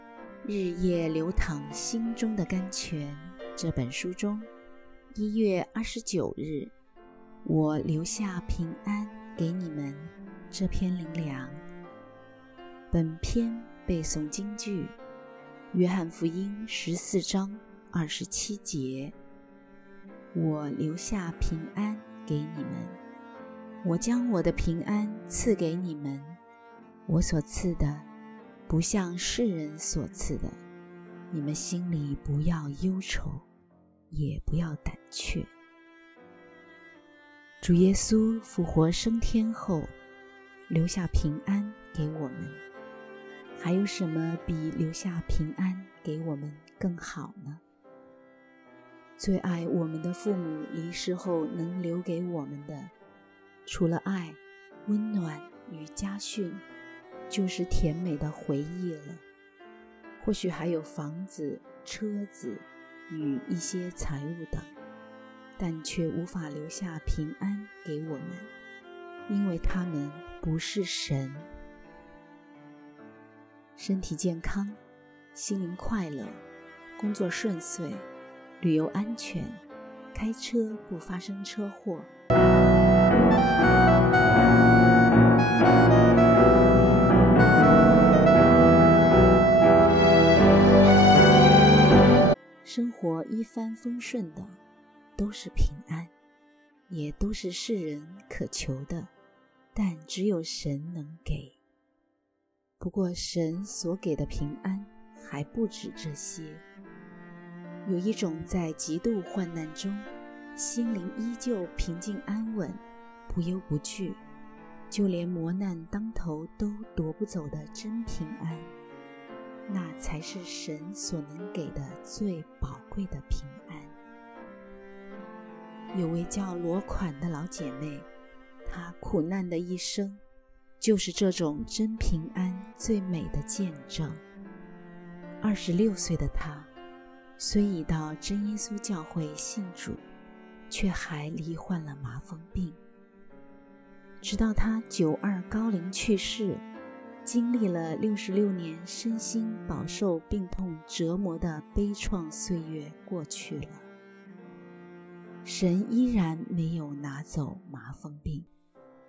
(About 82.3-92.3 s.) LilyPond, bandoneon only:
\new Staff \with { instrumentName = "Bandoneon" } { \time 4/4 \key e \minor \tempo 4 = 120 e''4. r16. a''32 g''8 fis''8 e''8 fis''8~ | fis''4. r8 gis''8 fis''8 dis''8 e''8~ | e''4. r8 fis''8 e''4 dis''16 e''16~ | e''2. r4 |
\key g \major r1 | }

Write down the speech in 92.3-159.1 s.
生活一帆风顺的，都是平安，也都是世人渴求的，但只有神能给。不过，神所给的平安还不止这些。有一种在极度患难中，心灵依旧平静安稳，不忧不惧。就连磨难当头都夺不走的真平安，那才是神所能给的最宝贵的平安。有位叫罗款的老姐妹，她苦难的一生，就是这种真平安最美的见证。二十六岁的她，虽已到真耶稣教会信主，却还罹患了麻风病。直到他九二高龄去世，经历了六十六年身心饱受病痛折磨的悲怆岁月过去了，神依然没有拿走麻风病，